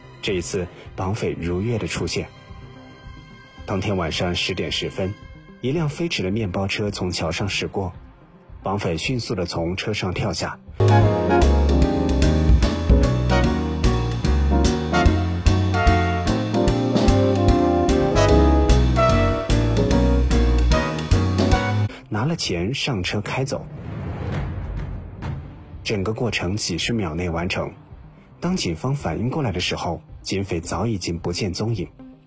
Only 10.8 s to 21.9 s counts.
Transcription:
Already playing: G#2 F4 G#4
10.88 G#3 A#3 C#4 F4 A#4 F5 F#5 G#5, ride
11.01 F2 F3 F#3 G#3 A#3 B3 D#4 F4 G#4, kick
11.28 F#3 G#3 A#3 C#4 F4 A#4 F5 F#5 G#5
11.41 C#2 F3 F#3 G#3 A#3 B3 D#4 F4 G#4, kick, hi-hat pedal, ride
11.68 D#3 F3 G3 G#3 C4 D4 G4, ride
11.81 F2 F3 G#3 D#4 G4, kick, ride
11.96 D#2
12.09 C2, ride
12.22 D#2 F3 G#3 D#4 G4, kick, hi-hat pedal, ride
12.49 kick
12.61 E2 E3 D4 G#4 C#5, kick, snare, ride
12.90 F#3 B3 C#4 D4 G#4, kick
13.01 B1 E3 D4 G#4 C#5, kick, hi-hat pedal, ride
13.29 F#3 A#3 C#4 D#4 F4 A#4 C#5 D#5 F#5, ride
13.43 D#2 D#3 A#3 C#4 F#4, kick, ride
13.83 A#1 D#3 A#3 C#4 F#4, kick, hi-hat pedal, ride
14.11 ride
14.23 C#2 D#3 A#3 C#4 F#4, kick, ride
14.51 F#3 A#3 C#4 D#4 F4
14.64 D#2 D#3 A#3 C#4 F#4, kick, hi-hat pedal, ride
14.92 F#3 A3 C4 D#4 F4 F#4 A4 D#5 F5
15.05 F2 F3 A3 D#4 F#4, kick, ride
15.45 F#2 F3 A3 D#4 F#4, kick, hi-hat pedal, ride
15.72 F#4 A4 D#5 F5, ride
15.85 F2 F3 A3 D#4 F#4, kick, ride
16.25 A2 D#3 F3 F#3 A3 C4 D#4 F#4, kick, hi-hat pedal, ride
16.53 F3 G3 A#3 C4 D4 F4, ride
16.66 A#2 G3 C4 D4, kick, ride
16.92 F3 C4 D4 G4, snare
17.05 G2 A#2 G3 C4 D4, kick, hi-hat pedal, ride
17.34 G3 C4 D4 F4, ride
17.46 E2 A#2 G3 C4 D4, kick, ride
17.87 D2 A#2 F3 G3 C4 D4 G4, kick, hi-hat pedal, ride
18.01 A#1
18.11 G1 E3 B3 D#4 G#4
18.16 E4 B4 C#5 D#5
18.28 C#2 C#3 E3 B3 C#4 D#4 G#4, kick, ride
18.69 B1 C#3 E3 B3 D#4, kick, hi-hat pedal, ride
18.95 F#4 A#4 D5 E5, ride
19.09 F#1 F#2 E3 A#3 D4, kick, ride
19.36 muted upright bass stroke
19.49 A1 F#2 E3 A#3 D4, kick, hi-hat pedal, ride
19.76 F#3 B3 C#4 D#4 G#4, ride
19.90 B1 B2 D#3 F#3 A#3 B3 C#4 D#4 A#4, kick, ride
20.30 A#1 B2 D#3 A#3 C#4, kick, hi-hat pedal, ride
20.58 ride
20.71 D#2 B2 D#3 A#3 C#4 A#4 B4 C#5 D#5, kick, ride
20.98 ride
21.11 F#2 B2 D#3 A#3 C#4, kick, hi-hat pedal, ride
21.38 F#3 B3 C#4 D#4 F#4, snare, ride
21.51 G#2 F#3 B3 C#4 A#4 B4 C#5 F#5, kick, ride

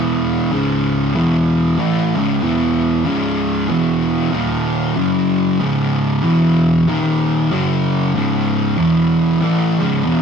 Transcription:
Already playing: E2 B2 E3
0.52 C#2 G#2 C#3
1.15 E2 B2 E3
1.79 A2 E3 A3
2.16 C#2 G#2 C#3
2.42 E2 B2 E3
3.05 C#2 G#2 C#3
3.68 E2 B2 E3
4.32 D#2 A#2 D#3
4.95 F#2 C#3 F#3
5.59 C#2 G#2 C#3
6.23 E2 B2 E3
6.87 D#2 A#2 D#3
7.50 F#2 C#3 F#3
8.14 C#2 G#2 C#3
8.77 E2 B2 E3
9.41 A2 E3 A3
9.79 C#2 G#2 C#3
10.04 E2 B2 E3

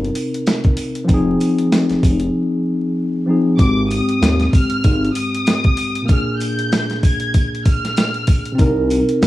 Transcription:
Already playing: G1 C3 C4 D#4 A#4
0.05 closed hi-hat
0.15 closed hi-hat, sleigh bells
0.34 closed hi-hat
0.46 snare, closed hi-hat, sleigh bells
0.64 kick, closed hi-hat
0.77 closed hi-hat, sleigh bells
0.95 closed hi-hat
1.05 F3 C4, sleigh bells
1.09 F1 D#4, kick, closed hi-hat
1.14 G#4
1.40 closed hi-hat, sleigh bells
1.58 closed hi-hat
1.72 snare, closed hi-hat, sleigh bells
1.90 F1, snare, closed hi-hat
2.03 F1, kick, closed hi-hat, sleigh bells
2.20 closed hi-hat
3.26 F3 C4 D#4
3.31 G#4
3.56 G#1 G#2 G#3 D6, kick, closed hi-hat, sleigh bells
3.62 C4 G4
3.90 D#6, closed hi-hat, sleigh bells
4.09 closed hi-hat
4.22 D#2, snare, closed hi-hat, sleigh bells
4.40 snare, closed hi-hat
4.53 F6, kick, closed hi-hat, sleigh bells
4.70 closed hi-hat
4.84 G#1, kick, closed hi-hat, sleigh bells
5.05 closed hi-hat
5.14 D#6, closed hi-hat, sleigh bells
5.35 closed hi-hat
5.46 snare, closed hi-hat, sleigh bells
5.64 kick, closed hi-hat
5.77 closed hi-hat, sleigh bells
5.95 closed hi-hat
6.02 A#2 A#3
6.08 D4 G#4 F6, kick, closed hi-hat, sleigh bells
6.39 G6, closed hi-hat, sleigh bells
6.59 closed hi-hat
6.72 snare, closed hi-hat, sleigh bells
6.90 snare, closed hi-hat
7.03 G#6, kick, closed hi-hat, sleigh bells
7.20 closed hi-hat
7.34 kick, closed hi-hat, sleigh bells
7.55 closed hi-hat
7.65 F6, kick, closed hi-hat, sleigh bells
7.85 snare, closed hi-hat
7.96 snare, closed hi-hat, sleigh bells
8.14 closed hi-hat
8.27 kick, closed hi-hat, sleigh bells
8.45 closed hi-hat
8.52 C3 C4
8.58 C2 D#4 A#4, kick, closed hi-hat, sleigh bells
8.90 closed hi-hat, sleigh bells
9.09 closed hi-hat
9.22 G1, snare, sleigh bells

